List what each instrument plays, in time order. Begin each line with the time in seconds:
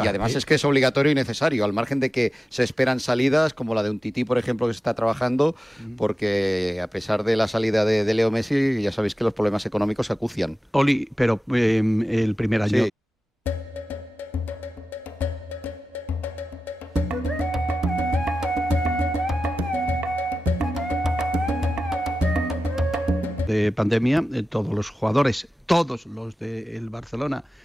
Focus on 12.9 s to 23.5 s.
13.46 cowbell, djembe tone, djembe bass
13.76 cowbell, djembe slap
13.90 cowbell, djembe slap, djembe tone
14.19 cowbell
14.34 djembe tone, djembe bass
14.48 cowbell, djembe slap
14.63 cowbell
14.77 djembe tone
14.92 cowbell
15.06 djembe slap
15.21 cowbell, djembe tone, djembe bass
15.50 cowbell, djembe slap
15.64 cowbell, djembe slap, djembe tone
15.95 cowbell
16.09 djembe tone, djembe bass
16.23 cowbell, djembe slap
16.38 cowbell
16.52 djembe tone
16.67 cowbell
16.81 djembe slap
16.96 bombo low, cowbell, djembe slap, djembe tone, low conga, djembe bass
17.10 bansuri B4, bombo rim, high conga, djembe tone
17.25 bansuri D#5, cowbell, djembe tone
17.39 bansuri F#5, bombo rim, cowbell, djembe slap, djembe tone
17.54 bombo low, djembe slap
17.69 bombo rim, cowbell, djembe slap, djembe tone
17.83 bansuri G#5, djembe tone, low conga, djembe bass
17.89 bansuri F#5
17.98 cowbell, djembe slap, high conga, djembe tone
18.13 bansuri G#5, bombo low, cowbell, djembe tone
18.27 bombo rim, djembe tone
18.43 bansuri F#5, cowbell, djembe slap
18.57 djembe slap, djembe tone
18.70 bansuri F#5, bombo low, cowbell, djembe slap, djembe tone, low conga, djembe bass
18.85 bombo rim, djembe tone, high conga
18.99 cowbell, djembe tone
19.14 bansuri G#5, bombo rim, cowbell, djembe slap, djembe tone
19.29 bombo rim, bombo low, djembe slap
19.44 bombo rim, cowbell, djembe slap, djembe tone
19.59 bansuri F#5, djembe bass, low conga
19.73 cowbell, high conga
19.88 bombo low, cowbell, djembe tone
20.02 bansuri F#5, bombo rim, djembe slap
20.18 cowbell
20.32 djembe slap, djembe tone
20.46 bombo low, cowbell, djembe slap, low conga, djembe bass
20.60 bansuri G#5, bombo rim, high conga, djembe tone
20.75 bansuri F#5, cowbell, djembe slap, djembe tone
20.90 bombo rim, cowbell, djembe slap, djembe tone
21.04 bombo rim, bombo low, djembe slap
21.19 bombo rim, cowbell, djembe slap, djembe tone
21.21 djembe slap
21.34 bansuri G#5, djembe tone, djembe bass, low conga
21.48 cowbell, djembe slap, high conga, djembe tone
21.62 bombo low, cowbell, djembe slap, djembe tone
21.77 bansuri F#5, bombo rim, djembe slap, djembe tone
21.92 cowbell, djembe slap
22.06 djembe slap, djembe tone
22.21 bansuri D#5, bombo rim, bombo low, cowbell, djembe tone, low conga, djembe bass
22.36 bombo rim, djembe tone, high conga
22.50 cowbell, djembe slap, djembe tone
22.65 bansuri C5, bombo rim, cowbell, djembe slap, djembe tone, high conga
22.77 bansuri C#5, bombo rim, bombo low, djembe slap, high conga
22.94 bombo rim, cowbell, djembe slap, djembe tone
23.08 bombo rim, djembe slap, djembe tone, djembe bass, low conga
23.23 cowbell, djembe slap, high conga
23.38 bombo low, cowbell, high conga, djembe tone